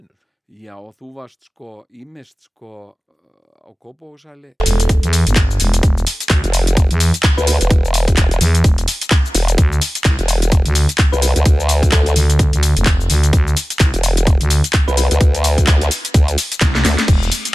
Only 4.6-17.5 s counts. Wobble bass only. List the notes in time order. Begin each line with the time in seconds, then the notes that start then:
6.44 F1
7.37 D2
7.61 E1
7.71 E1
8.17 E1
9.35 E1
10.19 E1
11.12 C2
11.36 D2
11.45 D2
11.92 D2
13.94 E1
14.88 C2
15.11 D2
15.21 D2
15.67 D2
16.14 D2
16.85 D2